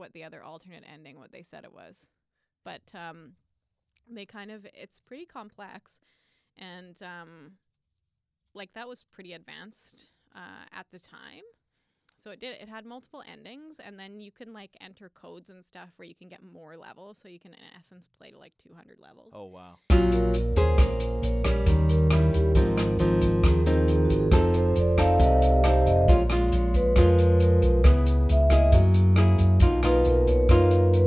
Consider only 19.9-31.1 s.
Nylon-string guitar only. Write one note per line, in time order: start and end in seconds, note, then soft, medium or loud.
19.91 20.77 A#2 medium
19.91 20.35 F#3 medium
19.91 20.35 C#4 medium
19.91 20.35 F4 medium
20.57 21.42 C#4 medium
20.57 21.42 G#4 medium
20.57 21.42 C5 medium
20.79 21.45 A#3 medium
21.45 22.08 G3 medium
21.45 22.08 C#4 medium
21.68 22.54 D#3 medium
22.12 22.54 G3 soft
22.12 22.54 C#4 medium
22.12 22.54 E4 medium
22.56 23.42 G#2 soft
22.56 22.96 F3 medium
22.56 22.97 C4 soft
22.56 22.97 D#4 medium
23.00 23.62 F3 medium
23.00 23.62 C4 medium
23.00 23.63 D#4 medium
23.45 24.30 D#3 medium
23.66 24.29 F3 medium
23.66 24.29 C4 medium
23.66 24.29 D#4 medium
24.32 25.18 F3 soft
24.32 24.76 C4 medium
24.32 24.76 D#4 soft
24.32 24.76 A4 medium
24.98 25.60 C4 medium
24.98 25.61 D#4 medium
24.98 25.61 A4 medium
25.20 26.06 C3 medium
25.64 26.05 C4 soft
25.64 26.05 D#4 soft
25.64 26.05 A4 medium
26.08 26.94 A#2 medium
26.08 26.21 G#3 soft
26.08 26.22 C#4 medium
26.08 26.22 F4 medium
26.31 26.93 G#3 medium
26.31 26.94 C#4 medium
26.31 26.94 F4 medium
26.97 27.83 F3 medium
26.97 27.82 G#3 medium
26.97 27.82 C#4 medium
26.97 27.82 F4 medium
27.85 28.71 C#3 medium
27.85 28.48 B3 medium
27.85 28.48 E4 soft
27.85 28.48 G#4 medium
28.52 29.14 A#3 medium
28.52 29.14 E4 medium
28.52 29.14 G#4 medium
28.74 29.59 F#3 medium
29.18 29.60 A#3 medium
29.18 29.60 E4 medium
29.18 29.60 G#4 medium
29.62 30.47 B2 medium
29.62 29.80 A#3 soft
29.62 29.80 D#4 medium
29.62 29.80 F4 medium
29.84 30.46 A#3 medium
29.84 30.46 D#4 medium
29.84 30.47 F4 medium
30.50 31.07 F#2 medium
30.50 31.07 A#3 medium
30.50 31.07 D#4 medium
30.50 31.07 F4 medium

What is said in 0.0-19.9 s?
what the other alternate ending what they said it was, but um, they kind of it's pretty complex, and um, like that was pretty advanced uh, at the time. So it did. It had multiple endings, and then you can like enter codes and stuff where you can get more levels. So you can, in essence, play to like 200 levels Oh wow.